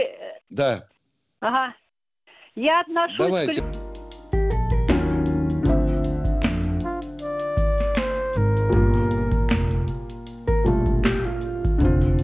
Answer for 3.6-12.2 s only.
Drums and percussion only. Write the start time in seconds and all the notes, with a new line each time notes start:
3.73 closed hi-hat
3.95 closed hi-hat
4.11 closed hi-hat
4.32 kick, closed hi-hat
4.51 closed hi-hat
4.70 kick, closed hi-hat
4.89 finger snap, snare, closed hi-hat
5.09 closed hi-hat
5.26 closed hi-hat
5.50 closed hi-hat
5.65 kick, closed hi-hat
5.87 closed hi-hat
6.04 closed hi-hat
6.25 kick, closed hi-hat
6.42 finger snap, snare, closed hi-hat
6.64 closed hi-hat
6.81 closed hi-hat
7.02 closed hi-hat
7.19 closed hi-hat
7.40 closed hi-hat
7.57 kick, closed hi-hat
7.78 snare, closed hi-hat
7.95 finger snap, snare, closed hi-hat
8.17 closed hi-hat
8.33 closed hi-hat
8.57 closed hi-hat
8.72 kick, closed hi-hat
8.94 closed hi-hat
9.11 closed hi-hat
9.32 kick, closed hi-hat
9.49 finger snap, snare, closed hi-hat
9.71 closed hi-hat
9.88 closed hi-hat
10.10 closed hi-hat
10.27 closed hi-hat
10.47 kick, closed hi-hat
10.66 closed hi-hat
10.86 kick, closed hi-hat
11.04 finger snap, snare, closed hi-hat
11.24 closed hi-hat
11.41 closed hi-hat
11.64 kick, closed hi-hat
11.80 kick, closed hi-hat
12.02 closed hi-hat
12.19 closed hi-hat